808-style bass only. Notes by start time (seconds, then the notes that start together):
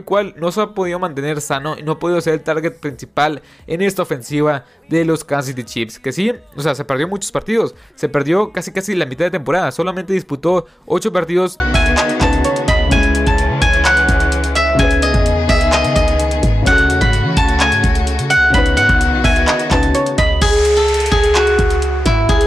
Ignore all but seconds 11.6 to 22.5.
11.62 B1
11.74 C#2
12.21 C#2
12.68 C#2
12.91 C#2
13.27 C#2
13.50 C#3
13.62 C#2
14.09 C#2
14.79 C#2
15.14 E2
15.49 C#2
15.84 C#3
15.96 C#2
16.43 G#2
16.66 C#2
16.90 E2
17.02 G#2
17.25 E3
17.37 C#2
17.72 G#2
17.84 C#2
18.19 C#3
18.36 C#2
18.54 C#2
18.77 G#2
18.89 C#2
19.13 B1
19.24 C#2
19.71 C#2
20.18 C#2
20.41 C#2
21.12 C#2
21.59 C#2
22.06 G#2
22.29 C#2